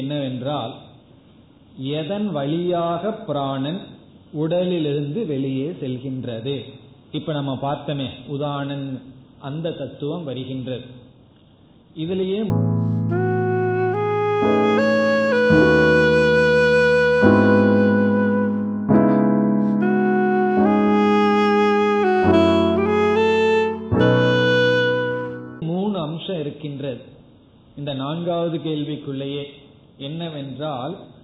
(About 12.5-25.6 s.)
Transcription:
Already playing: grand piano A2 E3 B3 C#4 G#4
13.11 alto saxophone F#4
13.94 alto saxophone G#4
14.42 grand piano A3 C#4 D#4 B4
14.78 alto saxophone C#5
15.32 alto saxophone B4
15.50 grand piano D#2 D#3
15.55 grand piano A3 C#4
15.61 grand piano F#4
17.21 grand piano G#2 G#3 B3 C4
17.25 grand piano E4 F#4
18.89 grand piano C#3 G#3 B3 D#4
18.94 grand piano E4
19.82 alto saxophone F#4
20.57 grand piano G#3 C#4 D#4
20.66 alto saxophone G#4
22.04 alto saxophone F#4
22.23 grand piano F#2 F#3 A3
22.27 grand piano E4 F#4
22.32 alto saxophone E4
22.77 alto saxophone G4
22.86 alto saxophone G#4
23.16 alto saxophone A4
23.91 grand piano B2 F#3 C#4 D#4
23.96 grand piano A4, alto saxophone B4

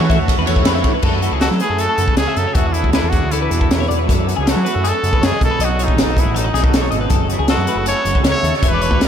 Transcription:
Already playing: clean electric guitar E3 C#4, overdriven electric guitar A3 E4 A4 C#5, trumpet F#4
0.01 picked electric bass E3
0.08 clean electric guitar A3 E5, kick, ride
0.19 picked electric bass E2, clean electric guitar C#5
0.28 clean electric guitar C#4 A4, kick, ride
0.38 picked electric bass E2, clean electric guitar B4
0.46 picked electric bass E2, clean electric guitar E3 C#5, overdriven electric guitar A3 E4 A4 C#5, ride
0.56 kick
0.65 picked electric bass F2, clean electric guitar D3 B4, overdriven electric guitar A3 E4 A4 C#5, snare, ride
0.75 clean electric guitar E5
0.84 clean electric guitar E3 C#5, kick, ride
0.94 clean electric guitar B4
1.02 picked electric bass F#2, clean electric guitar F#3 A3 E4 F#4 A4, kick, crash
1.22 clean electric guitar E4 F#4, closed hi-hat
1.31 picked electric bass C#2, clean electric guitar G#4
1.41 clean electric guitar E4 A4, trumpet F#4, snare, closed hi-hat
1.51 picked electric bass F#3, snare
1.60 clean electric guitar A3 E4 B4, trumpet G#4, closed hi-hat
1.70 picked electric bass F#2, clean electric guitar A4
1.78 clean electric guitar F#4 G#4, trumpet A4, closed hi-hat
1.89 clean electric guitar A4
1.98 picked electric bass F#2, clean electric guitar C#3, closed hi-hat
2.08 clean electric guitar B4, kick
2.17 picked electric bass C#2, clean electric guitar G#3 C#5, trumpet G#4, snare, closed hi-hat
2.27 clean electric guitar E5
2.36 picked electric bass F#2, clean electric guitar F#3, trumpet A4, closed hi-hat
2.47 clean electric guitar C#5
2.55 picked electric bass E2, clean electric guitar E3 E5, trumpet F#4, kick, closed hi-hat
2.67 clean electric guitar D5
2.73 clean electric guitar D4 C#5, trumpet E4, closed hi-hat
2.84 picked electric bass D2, kick
2.93 clean electric guitar D4 B4, trumpet E4, snare, closed hi-hat
3.03 picked electric bass E2, clean electric guitar A4
3.09 clean electric guitar A3 D4, trumpet F#4, kick, closed hi-hat
3.15 clean electric guitar G#4
3.23 picked electric bass D2
3.31 clean electric guitar D4 A4, trumpet E4, closed hi-hat
3.42 clean electric guitar B4
3.51 picked electric bass E2, clean electric guitar B2 G#4, closed hi-hat
3.60 clean electric guitar A4, kick
3.71 picked electric bass E2, clean electric guitar D3, snare, closed hi-hat
3.80 clean electric guitar C#5, snare
3.88 picked electric bass E2, clean electric guitar E3 D5, closed hi-hat
3.99 clean electric guitar B4
4.06 picked electric bass F#2, clean electric guitar F#3 A4, kick, closed hi-hat
4.27 clean electric guitar E4 F#4, closed hi-hat
4.37 picked electric bass C#2, clean electric guitar G#4
4.41 trumpet G#4
4.46 clean electric guitar E4 A4, trumpet F#4, snare, closed hi-hat
4.57 picked electric bass F#3
4.64 clean electric guitar A3 E4 B4, closed hi-hat
4.75 picked electric bass F#2, clean electric guitar A4
4.84 clean electric guitar F#4 G#4, trumpet A4, closed hi-hat
4.95 clean electric guitar A4
5.03 picked electric bass F#2, clean electric guitar C#3, closed hi-hat
5.13 clean electric guitar B4, kick
5.22 picked electric bass F#2, clean electric guitar F#4 C#5, trumpet G#4, snare, closed hi-hat
5.32 clean electric guitar D#5
5.41 picked electric bass B1, clean electric guitar B2, trumpet A4, kick, closed hi-hat
5.51 clean electric guitar B4
5.59 picked electric bass B1, clean electric guitar D#4 D#5, closed hi-hat
5.65 trumpet F#4
5.70 clean electric guitar D#5
5.79 clean electric guitar F#4 C#5, closed hi-hat
5.84 trumpet D#4
5.88 picked electric bass A1, kick
5.97 clean electric guitar B3 D#4 B4, snare, closed hi-hat
6.02 trumpet D#4
6.06 picked electric bass B1, clean electric guitar A4
6.17 clean electric guitar D#4 G#4, trumpet E4, kick, closed hi-hat
6.25 picked electric bass A1
6.35 clean electric guitar F#3 A4, trumpet D#4, closed hi-hat
6.44 clean electric guitar B4
6.53 picked electric bass B1, clean electric guitar E4 G#4, snare, closed hi-hat
6.63 clean electric guitar F#4 A4, kick
6.72 picked electric bass B1, clean electric guitar A4, snare, closed hi-hat
6.82 clean electric guitar C#5
6.91 picked electric bass G#1, clean electric guitar B2 D#5, closed hi-hat
7.01 clean electric guitar B4
7.09 picked electric bass F#1, clean electric guitar F#3 A4, kick, closed hi-hat
7.29 clean electric guitar E4 F#4, closed hi-hat
7.39 picked electric bass C#2, clean electric guitar G#4
7.48 clean electric guitar E4 A4, trumpet F#4, snare, closed hi-hat
7.57 picked electric bass F#2
7.67 clean electric guitar A3 E4 B4, closed hi-hat
7.75 picked electric bass F#1, clean electric guitar A4
7.86 clean electric guitar G#4 A4, trumpet C#5, closed hi-hat
7.96 clean electric guitar A4
8.05 picked electric bass F#1, clean electric guitar C#3, closed hi-hat
8.15 clean electric guitar B4, kick
8.24 picked electric bass C#2, clean electric guitar F#4 C#5, snare, closed hi-hat
8.31 trumpet C#5, clean electric guitar E5
8.43 picked electric bass D#2, clean electric guitar A4, closed hi-hat
8.54 clean electric guitar C#5, trumpet C#5, snare
8.63 picked electric bass E1, clean electric guitar E3 E5, kick, closed hi-hat
8.68 trumpet B4
8.74 clean electric guitar D5
8.82 clean electric guitar D4 C#5, closed hi-hat
8.91 picked electric bass D2, kick
9.01 clean electric guitar E4 B4, snare, closed hi-hat

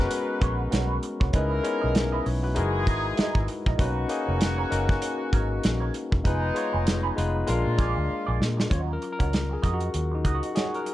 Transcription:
Already playing: tine electric piano G#3 B3 C#4 F#4 A#4, horn section D#4 F#4 B4
0.10 muted clean electric guitar stroke, closed hi-hat
0.41 fingered electric bass A#1, clean electric guitar F#4 B4 C#5, kick, closed hi-hat
0.59 muted clean electric guitar stroke
0.71 fingered electric bass B1, clean electric guitar F#4 B4 C#5, snare, closed hi-hat
1.02 muted clean electric guitar stroke, closed hi-hat
1.20 fingered electric bass C2, clean electric guitar F#4 B4 C#5, kick
1.33 fingered electric bass C#2, tine electric piano G#3 C#4 D#4 E4 B4, horn section A#3 E4 A#4, clean electric guitar E4 B4 D#5, kick, closed hi-hat
1.51 muted clean electric guitar stroke
1.63 tine electric piano G#3 B3 C#4 D#4 E4, muted clean electric guitar stroke, closed hi-hat
1.81 fingered electric bass B1, clean electric guitar E4 B4 D#5
1.95 muted clean electric guitar stroke, snare, closed hi-hat
2.12 clean electric guitar E4 B4 D#5, tine electric piano B4 E5
2.25 fingered electric bass B1, tine electric piano G#4 C#5, muted clean electric guitar stroke, open hi-hat
2.43 tine electric piano F#4 B4, muted clean electric guitar stroke
2.55 fingered electric bass F#1, tine electric piano G#3 D#4 E4 F#4 A#4, horn section G#3 E4 G#4, muted clean electric guitar stroke, closed hi-hat
2.87 fingered electric bass G#1, clean electric guitar E4 A#4 D#5, kick, closed hi-hat
3.05 muted clean electric guitar stroke
3.17 clean electric guitar E4 A#4 D#5, muted fingered electric bass stroke, snare, closed hi-hat
3.35 fingered electric bass G#1, kick
3.48 muted clean electric guitar stroke, closed hi-hat
3.66 fingered electric bass A#1, clean electric guitar E4 A#4 D#5, kick
3.78 fingered electric bass B1, tine electric piano A#3 C#4 D#4 F#4 B4, horn section C#4 D#4 F#4, clean electric guitar D#4 A#4 C#5, kick, closed hi-hat
3.96 muted clean electric guitar stroke
4.08 tine electric piano A#3 C#4 D#4 F#4 G#4, muted clean electric guitar stroke, closed hi-hat
4.27 fingered electric bass F1, clean electric guitar D#4 A#4 C#5
4.40 muted clean electric guitar stroke, snare, closed hi-hat
4.58 clean electric guitar D#4 A#4 C#5
4.70 fingered electric bass F#1, tine electric piano A#3 C#4 D#4 F#4 A#4, muted clean electric guitar stroke, closed hi-hat
4.89 muted clean electric guitar stroke, kick, snare
5.02 muted clean electric guitar stroke, closed hi-hat
5.32 fingered electric bass G#1, clean electric guitar D#4 A#4 C#5, kick, closed hi-hat
5.50 muted clean electric guitar stroke
5.63 fingered electric bass A#1, muted clean electric guitar stroke, snare, closed hi-hat
5.80 clean electric guitar D#4 A#4 C#5
5.94 muted clean electric guitar stroke, closed hi-hat
6.12 fingered electric bass E1, muted clean electric guitar stroke, kick
6.24 fingered electric bass F1, tine electric piano G#3 B3 D#4 F4 B4, horn section G#3 B3 D#4, clean electric guitar D#4 G#4 B4, kick, closed hi-hat
6.42 muted clean electric guitar stroke
6.54 tine electric piano G#3 B3 D#4 F4 C#5, closed hi-hat
6.73 fingered electric bass F1, clean electric guitar D#4 G#4 B4
6.86 muted clean electric guitar stroke, snare, closed hi-hat
7.03 clean electric guitar D#4 G#4 B4
7.16 fingered electric bass F1, tine electric piano G#3 B3 D#4 F4 B4, muted clean electric guitar stroke, closed hi-hat
7.34 muted clean electric guitar stroke
7.47 fingered electric bass A#1, tine electric piano G#3 A#3 D4 F4 A#4, horn section A#3 D4 F4, muted clean electric guitar stroke, closed hi-hat
7.66 fingered electric bass A#2
7.78 fingered electric bass A#1, clean electric guitar F4 G#4 D5, kick, closed hi-hat
7.96 fingered electric bass D2, muted clean electric guitar stroke
8.09 muted clean electric guitar stroke, muted fingered electric bass stroke
8.27 fingered electric bass A#1, clean electric guitar F4 G#4 D5
8.39 fingered electric bass A#2, muted clean electric guitar stroke, snare
8.57 muted clean electric guitar stroke, snare
8.70 fingered electric bass D#2, tine electric piano F#3 C#4 F4 C#5, clean electric guitar D#4 F#4 C#5, kick, closed hi-hat
8.88 muted clean electric guitar stroke
8.93 tine electric piano A#4
9.02 muted clean electric guitar stroke, closed hi-hat
9.13 tine electric piano A#4
9.19 fingered electric bass C#2, clean electric guitar D#4 F#4 C#5, kick, closed hi-hat
9.32 muted clean electric guitar stroke, snare, closed hi-hat
9.49 tine electric piano G#4, muted clean electric guitar stroke
9.62 fingered electric bass F2, clean electric guitar D#4 F#4 D#5, kick, closed hi-hat
9.74 tine electric piano F#4
9.80 muted clean electric guitar stroke, closed hi-hat
9.94 fingered electric bass D#2, muted clean electric guitar stroke, closed hi-hat
10.12 tine electric piano D#4, muted clean electric guitar stroke
10.24 fingered electric bass C#2, clean electric guitar D#4 F#4 D#5, kick, closed hi-hat
10.35 tine electric piano F#4
10.43 muted clean electric guitar stroke, closed hi-hat
10.55 clean electric guitar D#4 F#4 C#5, tine electric piano G#4, snare, closed hi-hat
10.74 tine electric piano A#4, closed hi-hat
10.86 muted clean electric guitar stroke, closed hi-hat

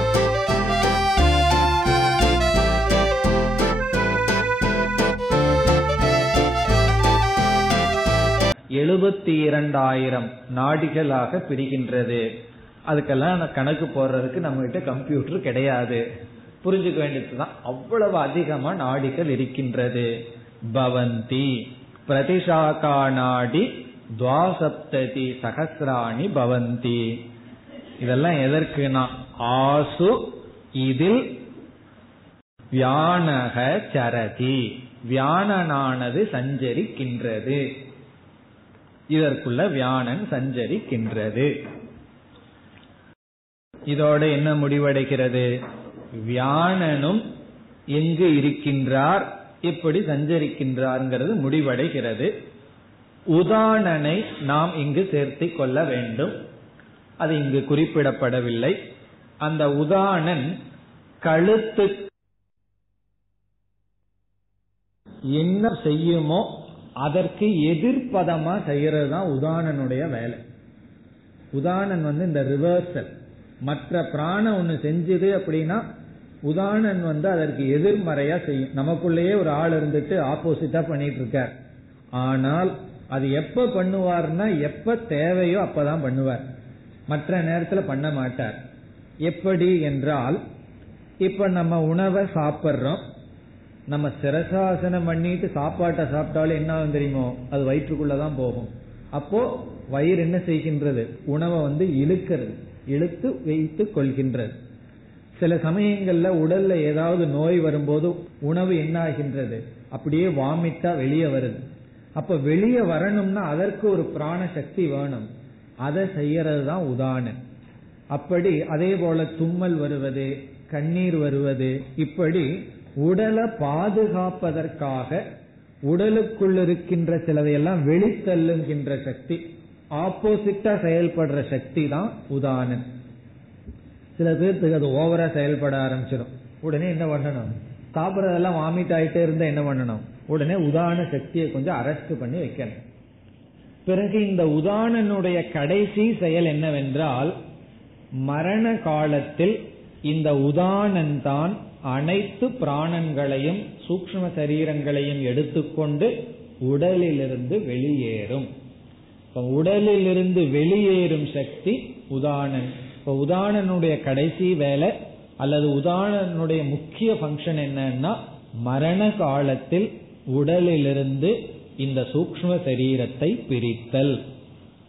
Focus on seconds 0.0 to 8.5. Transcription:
Already playing: upright bass A1, accordion A4, violin C5
0.14 steel-string acoustic guitar E3 G3 C4 E4 A4, accordion G4
0.35 violin D5
0.48 upright bass E1, steel-string acoustic guitar E3 G3 C4 E4 A4, violin E5
0.69 violin F5
0.82 steel-string acoustic guitar E3 G3 C4 E4 A4, violin G5
1.17 upright bass D2, steel-string acoustic guitar D3 F3 C4 D4 A4, accordion F4, violin F5
1.51 steel-string acoustic guitar D3 F3 C4 D4 A4, violin A5
1.85 upright bass C2, steel-string acoustic guitar D3 F3 C4 D4 A4, violin G5
2.19 upright bass B1, steel-string acoustic guitar D3 F3 C4 D4 A4, violin F5
2.40 violin E5
2.54 upright bass A1, steel-string acoustic guitar E3 G3 C4 E4 A4, accordion G4
2.90 steel-string acoustic guitar E3 G3 C4 E4 A4, violin D5
3.11 violin C5
3.24 upright bass E1, steel-string acoustic guitar E3 G3 C4 E4 A4
3.58 steel-string acoustic guitar E3 G3 C4 E4 A4, accordion A4
3.78 accordion C5
3.93 upright bass A1, steel-string acoustic guitar E3 G3 C4 E4 A4, accordion B4
4.28 steel-string acoustic guitar E3 G3 C4 E4 A4
4.61 upright bass E1, steel-string acoustic guitar E3 G3 C4 E4 A4
4.98 steel-string acoustic guitar E3 G3 C4 E4 A4
5.19 violin B4
5.30 upright bass D2, steel-string acoustic guitar D3 F3 C4 D4 A4, accordion A4, violin C5
5.65 upright bass D2, steel-string acoustic guitar D3 F3 C4 D4 A4
5.89 violin D5
5.99 upright bass C2, steel-string acoustic guitar D3 F3 C4 D4 A4, violin E5
6.34 upright bass B1, steel-string acoustic guitar D3 F3 C4 D4 A4, violin F5
6.54 violin F5
6.67 upright bass A1, steel-string acoustic guitar E3 G3 C4 E4 A4, accordion G4, violin E5
6.88 violin G5
7.02 steel-string acoustic guitar E3 G3 C4 E4 A4, violin A5
7.22 violin G5
7.37 upright bass E1, steel-string acoustic guitar E3 G3 C4 E4 A4
7.70 steel-string acoustic guitar E3 G3 C4 E4 A4, violin F5
7.93 violin E5
8.06 upright bass A1, steel-string acoustic guitar E3 G3 C4 E4 A4
8.40 steel-string acoustic guitar E3 G3 C4 E4 A4, violin D5

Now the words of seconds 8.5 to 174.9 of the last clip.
எழுபத்தி இரண்டாயிரம் நாடிகளாக பிரிகின்றது. அதுக்கெல்லாம் கணக்கு போடுறதுக்கு நம்ம கிட்ட கம்ப்யூட்டர் கிடையாது. புரிஞ்சுக்க வேண்டியதுதான். அவ்வளவு அதிகமா நாடிகள் இருக்கின்றது. பவந்தி பிரதிசாக்கா நாடி துவாசப்ததி சகசிராணி பவந்தி. இதெல்லாம் எதற்குனா? ஆசு இதில் வியானக சரதி. வியானனானது சஞ்சரிக்கின்றது. இதற்குள்ள வியானன் சஞ்சரிக்கின்றது. இதோட என்ன முடிவடைகிறது? வியானனும் எங்கு இருக்கின்றார்? எப்படி சஞ்சரிக்கின்றார்ங்கிறது முடிவடைகிறது. உதாரணனை நாம் இங்கு சேர்த்திக் கொள்ள வேண்டும். அது இங்கு குறிப்பிடப்படவில்லை. அந்த உதாரணன் கழுத்து என்ன செய்யுமோ அதற்கு எதிர்ப்பதமா செய்யறது தான் உதாரணனுடைய வேலை. உதாரணன் வந்து இந்த ரிவர்சல் மற்ற பிராணம் ஒண்ணு செஞ்சது அப்படின்னா உதாரணன் வந்து அதற்கு எதிர்மறையா செய்யும். நமக்குள்ளேயே ஒரு ஆள் இருந்துட்டு ஆப்போசிட்டா பண்ணிட்டு இருக்கார் ஆனால் அது எப்ப பண்ணுவார்னா எப்ப தேவையோ அப்பதான் பண்ணுவார். மற்ற நேரத்துல பண்ண மாட்டார். எப்படி என்றால் இப்ப நம்ம உணவை சாப்பிட்றோம். நம்ம சிரசாசனம் பண்ணிட்டு சாப்பாட்டை சாப்பிட்டாலும் என்ன ஆகும் தெரியுமோ? அது வயிற்றுக்குள்ளதான் போகும். அப்போ வயிறு என்ன செய்கின்றது? உணவை வந்து இழுக்கிறது. இழுத்து வைத்து கொள்கின்றது. சில சமயங்கள்ல உடல்ல ஏதாவது நோய் வரும்போது உணவு என்ன ஆகின்றது? அப்படியே வாமிட்டா வெளியே வருது. அப்ப வெளியே வரணும்னா அதற்கு ஒரு பிராண சக்தி வேணும். அதை செய்யறது தான் உதாரணம். அப்படி அதே போல தும்மல் வருவது கண்ணீர் வருவது இப்படி உடலை பாதுகாப்பதற்காக உடலுக்குள் இருக்கின்ற சிலதையெல்லாம் வெளித்தள்ளுகின்ற சக்தி ஆப்போசிட்டா செயல்படுற சக்தி தான் உதாரணம். சில பேர்த்துக்கு அது ஓவரா செயல்பட ஆரம்பிச்சிடும். உடனே என்ன பண்ணணும்? சாப்பிட்றதெல்லாம் வாமிட் ஆயிட்டே இருந்தா என்ன பண்ணணும்? உடனே உதாரண சக்தியை கொஞ்சம் அரெஸ்ட் பண்ணி வைக்கணும். பிறகு இந்த உதாரணனுடைய கடைசி செயல் என்னவென்றால் மரண காலத்தில் இந்த உதாரணன் தான் அனைத்து பிராணங்களையும் சூக்ம சரீரங்களையும் எடுத்துக்கொண்டு உடலிலிருந்து வெளியேறும். இப்ப உடலிலிருந்து வெளியேறும் சக்தி உதாரணன் இப்ப உதாரணனுடைய கடைசி வேலை அல்லது உதாரணனுடைய முக்கிய பங்கன் என்னன்னா மரண காலத்தில் உடலிலிருந்து இந்த சூக்ம சரீரத்தை பிரித்தல்.